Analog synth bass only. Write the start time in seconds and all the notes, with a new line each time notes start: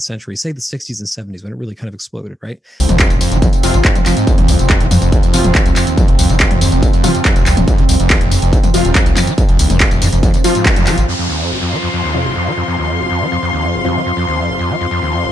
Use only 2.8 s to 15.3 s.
2.89 F1
3.10 D#1
3.21 F2
3.32 F1
3.63 F1
3.74 G#1
4.06 F1
4.38 F1
4.49 C2
4.59 F1
4.81 D#1
4.91 F2
5.02 F1
5.34 F1
5.45 D#1
5.66 C2
6.08 F1
6.19 C2
6.30 F1
6.51 D#1
6.61 F2
6.72 F1
7.36 F1
7.46 C2
7.57 D#1
7.79 F1
7.89 C2
8.00 F1
8.21 D#1
8.32 F2
8.42 F1
8.74 F1
8.85 D#1
9.06 C2
9.49 F1
9.59 C2
9.70 F1
9.91 D#1
10.02 F2
10.13 F1
10.98 G#1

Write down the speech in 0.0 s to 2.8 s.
century, say the 60s and 70s when it really kind of exploded, right?